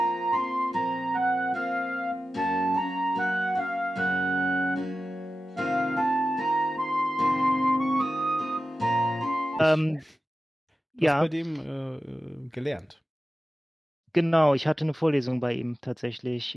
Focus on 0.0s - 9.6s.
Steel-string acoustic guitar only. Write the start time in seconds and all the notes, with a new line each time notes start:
Already playing: F3 A#3 C4 F4
0.33 A#3 C4 F4
0.73 A#2 F3 A#3 C4
1.54 F3 A#3 C4 F4
2.34 F#2 C#3 F#3 A#3 C#4 F#4
2.74 F#3 A#3 C#4 F#4
3.15 F#3 A#3 C#4 F#4
3.55 F#3 A#3 C#4 F#4
3.96 F#2 C#3 F#3 A#3 C#4 F#4
4.76 F#3 A#3 C#4 F#4
5.57 F2 C3 D#3 A3 C4 F4
5.96 D#3 A3 C4 F4
6.37 D#3 A3 C4 F4
7.19 F2 C3 D#3 A3 C4 F4
7.99 D#3 A3 C4 F4
8.39 D#3 A3 C4 F4
8.80 A#2 F3 A#3 C#4 F4
9.21 A#3 C#4 F4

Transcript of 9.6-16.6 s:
Ähm, ja. bei dem äh, gelernt. Genau, ich hatte eine Vorlesung bei ihm tatsächlich.